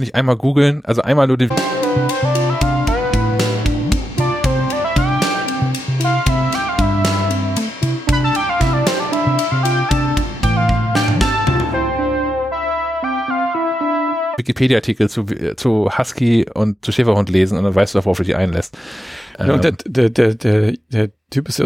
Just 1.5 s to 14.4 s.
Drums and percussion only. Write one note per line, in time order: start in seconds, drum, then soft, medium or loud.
1.57 snare loud
1.57 ride medium
1.83 ride medium
2.09 ride medium
2.35 ride medium
2.61 kick loud
2.61 ride medium
2.87 kick medium
2.87 ride medium
3.14 kick medium
3.14 ride medium
3.40 snare loud
3.40 ride medium
3.66 kick medium
3.66 ride medium
3.92 kick loud
3.92 ride medium
4.18 ride medium
4.44 kick loud
4.44 ride medium
4.70 ride medium
4.96 kick medium
4.96 ride medium
5.22 snare loud
5.22 ride medium
5.48 ride medium
5.74 ride medium
6.01 ride medium
6.26 kick loud
6.26 ride medium
6.52 snare soft
6.52 ride medium
6.79 kick medium
6.79 ride medium
7.05 snare loud
7.05 ride medium
7.31 ride medium
7.56 ride medium
7.83 ride medium
8.09 kick loud
8.09 ride medium
8.35 ride medium
8.61 kick medium
8.61 snare soft
8.61 ride medium
8.87 snare loud
8.87 ride medium
9.13 ride medium
9.39 ride medium
9.65 ride medium
9.91 kick loud
9.91 ride medium
10.17 kick medium
10.17 ride medium
10.43 kick medium
10.43 ride medium
10.69 kick medium
10.95 snare medium
11.08 mid tom medium
11.21 kick loud
11.21 snare medium
11.47 floor tom loud
11.60 floor tom medium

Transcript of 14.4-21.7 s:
Wikipedia-Artikel zu, zu Husky und zu Schäferhund lesen und dann weißt du, worauf du dich einlässt. ja und der, Ähm, der, der, der, der Typ ist ja